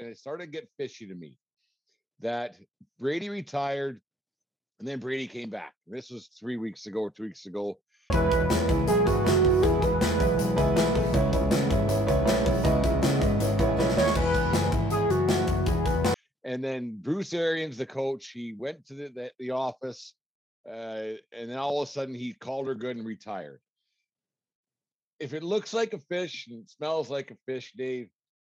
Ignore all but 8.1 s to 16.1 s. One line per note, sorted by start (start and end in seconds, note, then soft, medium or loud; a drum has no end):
8.10 8.29 E1 loud
8.10 8.30 E2 medium
8.10 8.31 B2 medium
8.10 8.31 E3 medium
8.10 8.31 G#3 medium
8.10 8.30 G#3 medium
8.10 8.49 B3 medium
8.10 8.29 B3 medium
8.10 8.68 E4 medium
8.10 8.28 E4 medium
8.10 8.27 E4 loud
8.10 8.27 G#4 medium
8.10 8.27 B4 medium
8.10 8.65 B4 loud
8.10 kick loud
8.10 closed hi-hat medium
8.29 8.49 E3 soft
8.29 8.49 G#3 soft
8.29 8.50 B3 medium
8.29 8.49 E4 soft
8.29 8.46 E4 medium
8.29 8.47 G#4 medium
8.29 8.46 C#5 medium
8.29 kick loud
8.29 closed hi-hat medium
8.40 8.48 E1 medium
8.49 8.69 E2 medium
8.49 8.66 E2 loud
8.49 8.69 B2 medium
8.49 8.69 E3 medium
8.49 8.68 G#3 medium
8.49 8.68 B3 medium
8.49 8.65 E4 medium
8.49 8.67 E4 medium
8.49 8.65 G#4 medium
8.49 8.65 C#5 medium
8.49 snare loud
8.49 closed hi-hat loud
8.68 8.85 C#2 medium
8.68 8.86 E3 medium
8.68 8.87 G#3 soft
8.68 8.88 B3 medium
8.68 8.87 E4 medium
8.68 8.83 E4 medium
8.68 8.84 G#4 medium
8.68 8.83 B4 medium
8.68 kick medium
8.68 closed hi-hat medium
8.87 9.04 B1 loud
8.87 9.06 E3 medium
8.87 9.06 G#3 medium
8.87 9.05 B3 medium
8.87 9.02 E4 medium
8.87 9.05 E4 medium
8.87 9.02 G#4 medium
8.87 9.08 G#4 loud
8.87 9.02 B4 medium
8.87 closed hi-hat loud
9.06 9.23 G#1 medium
9.06 9.24 E3 soft
9.06 9.25 G#3 soft
9.06 9.25 B3 medium
9.06 9.25 E4 medium
9.06 9.21 E4 medium
9.06 9.64 F#4 loud
9.06 9.21 G#4 medium
9.06 9.21 B4 loud
9.06 kick medium
9.06 closed hi-hat medium
9.24 9.42 F#1 medium
9.24 9.44 E2 medium
9.24 9.44 B2 medium
9.24 9.44 E3 medium
9.24 9.44 G#3 medium
9.24 9.43 B3 medium
9.24 9.40 E4 medium
9.24 9.42 E4 medium
9.24 9.40 G#4 medium
9.24 9.39 B4 loud
9.24 snare loud
9.24 closed hi-hat medium
9.44 9.61 F#1 loud
9.44 9.62 E3 soft
9.44 9.62 G#3 medium
9.44 9.62 B3 soft
9.44 9.63 E4 medium
9.44 9.59 E4 medium
9.44 9.59 G#4 medium
9.44 9.59 B4 medium
9.44 kick medium
9.44 open hi-hat medium
9.62 9.79 E1 loud
9.62 9.81 E2 medium
9.62 9.82 B2 medium
9.62 9.82 E3 medium
9.62 9.82 G#3 medium
9.62 9.81 B3 medium
9.62 9.77 E4 medium
9.62 9.79 E4 medium
9.62 9.77 G#4 medium
9.62 9.85 G#4 loud
9.62 9.77 B4 loud
9.62 kick loud
9.62 closed hi-hat medium
9.81 10.01 E3 soft
9.81 10.00 G#3 soft
9.81 10.01 B3 medium
9.81 10.00 E4 medium
9.81 9.96 E4 medium
9.81 9.96 G#4 medium
9.81 9.96 B4 medium
9.81 10.00 B4 medium
9.81 kick medium
9.81 closed hi-hat medium
9.92 10.00 E1 medium
10.00 10.20 E2 medium
10.00 10.17 E2 loud
10.00 10.20 B2 medium
10.00 10.20 E3 medium
10.00 10.19 G#3 medium
10.00 10.18 B3 medium
10.00 10.15 E4 medium
10.00 10.18 E4 medium
10.00 10.15 G#4 medium
10.00 10.15 B4 medium
10.00 10.53 B4 medium
10.00 snare loud
10.00 closed hi-hat loud
10.19 10.36 B1 medium
10.19 10.36 E3 soft
10.19 10.37 G#3 soft
10.19 10.38 B3 soft
10.19 10.38 E4 medium
10.19 10.34 E4 medium
10.19 10.34 G#4 medium
10.19 10.34 B4 medium
10.19 kick medium
10.19 closed hi-hat medium
10.37 10.55 B1 medium
10.37 10.57 E3 medium
10.37 10.57 G#3 medium
10.37 10.56 B3 medium
10.37 10.52 E4 medium
10.37 10.56 E4 medium
10.37 10.53 G#4 medium
10.37 10.52 B4 medium
10.37 closed hi-hat loud
10.56 10.76 C#2 medium
10.56 10.75 E3 soft
10.56 10.75 G#3 medium
10.56 10.76 B3 medium
10.56 10.76 E4 medium
10.56 10.72 E4 loud
10.56 10.71 G#4 loud
10.56 10.71 B4 loud
10.56 kick medium
10.56 closed hi-hat medium
10.75 10.92 B1 medium
10.75 10.95 E2 medium
10.75 10.95 B2 medium
10.75 10.95 E3 medium
10.75 10.95 G#3 medium
10.75 10.95 B3 medium
10.75 10.91 E4 loud
10.75 10.94 E4 medium
10.75 10.91 G#4 loud
10.75 10.91 B4 loud
10.75 snare loud
10.75 closed hi-hat medium
10.94 11.11 B1 loud
10.94 11.15 G#3 medium
10.94 11.03 A3 medium
10.94 11.15 B3 medium
10.94 11.14 E4 medium
10.94 11.10 E4 medium
10.94 11.10 G#4 medium
10.94 11.10 B4 loud
10.94 kick medium
10.94 open hi-hat medium
10.98 11.14 E3 medium
11.03 11.17 B3 soft
11.13 11.30 C#2 loud
11.13 11.33 C#3 medium
11.13 11.33 E3 medium
11.13 11.33 G#3 medium
11.13 11.32 B3 medium
11.13 11.28 E4 loud
11.13 11.31 E4 medium
11.13 11.28 B4 medium
11.13 11.28 C#5 loud
11.13 kick loud
11.13 closed hi-hat medium
11.32 11.50 G#3 medium
11.32 11.51 B3 medium
11.32 11.51 E4 medium
11.32 11.47 E4 medium
11.32 11.47 B4 medium
11.32 11.47 C#5 medium
11.32 kick medium
11.32 closed hi-hat medium
11.41 11.50 C#2 loud
11.51 11.70 C#3 medium
11.51 11.67 C#3 medium
11.51 11.70 E3 medium
11.51 11.70 G#3 medium
11.51 11.70 B3 medium
11.51 11.66 E4 medium
11.51 11.69 E4 medium
11.51 11.66 B4 medium
11.51 11.65 C#5 medium
11.51 snare loud
11.51 closed hi-hat loud
11.70 11.86 G#2 medium
11.70 11.88 G#3 soft
11.70 11.90 B3 medium
11.70 11.85 E4 medium
11.70 11.89 E4 medium
11.70 11.85 B4 medium
11.70 11.85 C#5 loud
11.70 kick loud
11.70 closed hi-hat medium
11.88 12.05 G#1 medium
11.88 12.08 E3 medium
11.88 12.08 G#3 medium
11.88 12.08 B3 medium
11.88 12.03 E4 medium
11.88 12.07 E4 medium
11.88 12.03 B4 medium
11.88 12.04 C#5 loud
11.88 closed hi-hat loud
12.07 12.27 C#2 medium
12.07 12.27 G#3 soft
12.07 12.27 B3 medium
12.07 12.22 E4 loud
12.07 12.27 E4 medium
12.07 12.22 B4 loud
12.07 12.22 C#5 loud
12.07 kick medium
12.07 closed hi-hat medium
12.25 12.43 B1 medium
12.25 12.46 C#3 medium
12.25 12.46 E3 medium
12.25 12.46 G#3 medium
12.25 12.47 B3 medium
12.25 12.41 E4 loud
12.25 12.41 B4 loud
12.25 12.41 C#5 loud
12.25 snare loud
12.25 closed hi-hat loud
12.29 12.45 E4 medium
12.44 12.62 B1 loud
12.44 12.65 B3 medium
12.44 12.60 E4 medium
12.44 12.65 E4 medium
12.44 12.60 B4 medium
12.44 12.60 C#5 medium
12.44 kick medium
12.44 open hi-hat medium
12.49 12.65 G#3 medium
12.64 12.81 C#2 loud
12.64 12.84 C#3 medium
12.64 12.84 E3 medium
12.64 12.84 G#3 medium
12.64 12.83 B3 medium
12.64 12.79 E4 loud
12.64 12.82 E4 medium
12.64 12.79 B4 loud
12.64 12.79 D#5 loud
12.64 kick loud
12.64 closed hi-hat medium
12.84 13.01 G#3 medium
12.84 13.02 B3 medium
12.84 13.02 E4 medium
12.84 12.98 E4 medium
12.84 12.98 B4 medium
12.84 12.98 E5 loud
12.84 kick loud
12.84 closed hi-hat medium
12.92 13.00 C#2 medium
13.02 13.21 C#3 loud
13.02 13.18 C#3 medium
13.02 13.21 E3 medium
13.02 13.21 G#3 medium
13.02 13.20 B3 medium
13.02 13.16 E4 medium
13.02 13.19 E4 loud
13.02 13.17 B4 medium
13.02 13.17 C#5 medium
13.02 snare loud
13.02 closed hi-hat loud
13.20 13.37 G#2 medium
13.20 13.39 G#3 medium
13.20 13.40 B3 medium
13.20 13.39 E4 medium
13.20 13.36 E4 medium
13.20 13.36 B4 medium
13.20 13.39 D#5 loud
13.20 kick loud
13.20 closed hi-hat medium
13.39 13.56 G#1 medium
13.39 13.58 E3 medium
13.39 13.59 G#3 medium
13.39 13.58 B3 medium
13.39 13.55 E4 medium
13.39 13.57 E4 medium
13.39 13.55 B4 medium
13.39 13.55 C#5 loud
13.39 13.67 E5 medium
13.39 closed hi-hat loud
13.58 13.75 A1 medium
13.58 13.76 G#3 medium
13.58 13.77 B3 medium
13.58 13.77 E4 medium
13.58 13.74 E4 loud
13.58 13.74 B4 loud
13.58 13.74 C#5 loud
13.58 kick medium
13.58 closed hi-hat medium
13.69 13.77 G#5 medium
13.76 13.93 B1 medium
13.76 13.96 C#3 medium
13.76 13.96 E3 medium
13.76 13.96 G#3 medium
13.76 13.96 B3 medium
13.76 13.95 E4 loud
13.76 13.93 E4 loud
13.76 13.93 B4 loud
13.76 13.93 C#5 loud
13.76 13.96 B5 medium
13.76 snare medium
13.88 snare medium
13.96 14.13 D#2 medium
13.96 14.16 G#3 soft
13.96 14.16 B3 medium
13.96 14.15 E4 medium
13.96 14.12 E4 medium
13.96 14.12 B4 medium
13.96 14.15 C#5 loud
13.96 14.12 D#5 medium
13.96 14.15 C#6 medium
13.96 snare medium
14.06 snare medium
14.15 14.31 E1 loud
14.15 15.65 E3 medium
14.15 14.51 G#4 medium
14.15 14.69 B4 loud
14.15 kick loud
14.15 crash medium
14.34 15.09 B3 medium
14.34 kick medium
14.34 closed hi-hat medium
14.44 14.52 E1 medium
14.53 14.69 F#1 medium
14.53 14.89 G#4 medium
14.53 snare loud
14.53 closed hi-hat loud
14.72 15.04 G#1 medium
14.72 15.27 E4 medium
14.72 kick loud
14.72 closed hi-hat medium
14.90 15.65 G#4 medium
14.90 15.12 G#4 loud
14.90 closed hi-hat medium
15.09 15.41 F#1 medium
15.09 15.47 B3 medium
15.09 15.69 F#4 loud
15.09 closed hi-hat medium
15.28 16.14 E4 medium
15.28 snare loud
15.28 closed hi-hat medium
15.47 15.64 F#1 medium
15.47 15.84 B3 medium
15.47 kick medium
15.47 closed hi-hat medium
15.66 15.83 E1 loud
15.66 16.14 E3 medium
15.66 16.03 G#4 medium
15.66 15.87 G#4 medium
15.66 kick loud
15.66 closed hi-hat medium
15.84 16.14 B3 medium
15.84 16.05 B4 medium
15.84 kick medium
15.84 closed hi-hat medium
15.95 16.05 E1 medium
16.04 16.14 F#1 medium
16.04 16.13 F#4 medium
16.04 16.14 B4 medium
16.04 snare loud
16.04 closed hi-hat loud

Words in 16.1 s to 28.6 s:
and then Bruce Arians, the coach, he went to the, the, the office uh, and then all of a sudden he called her good and retired. If it looks like a fish and smells like a fish, Dave,